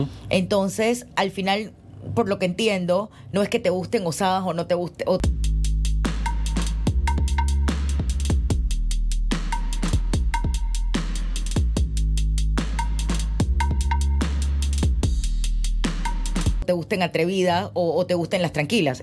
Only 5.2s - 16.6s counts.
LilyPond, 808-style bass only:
\new Staff \with { instrumentName = "808-style bass" } { \clef bass \time 4/4 \key cis \dorian \tempo 4 = 147 gis,,1 | cis,1 | dis,,2.~ dis,,8 e,,8~ | e,,2.~ e,,8 r8 |
gis,,1 | cis,1 | dis,,2.~ dis,,8 e,,8 | }